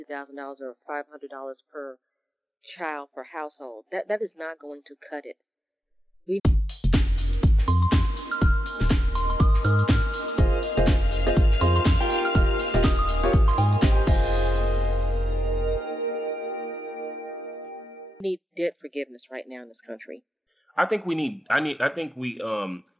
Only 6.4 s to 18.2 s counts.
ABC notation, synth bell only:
X:1
M:4/4
L:1/16
Q:"Swing 16ths" 1/4=122
K:Fm
V:1 name="Synth bell"
z8 z2 c' c' z3 f' | f' z4 z c' c' e' z f'6 | z8 z2 c' c' z3 f' | f' z3 e' e' z3 c' a6 |
z16 | z16 |]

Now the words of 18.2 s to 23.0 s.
need debt forgiveness right now in this country. I think we need. I need. I think we. Um,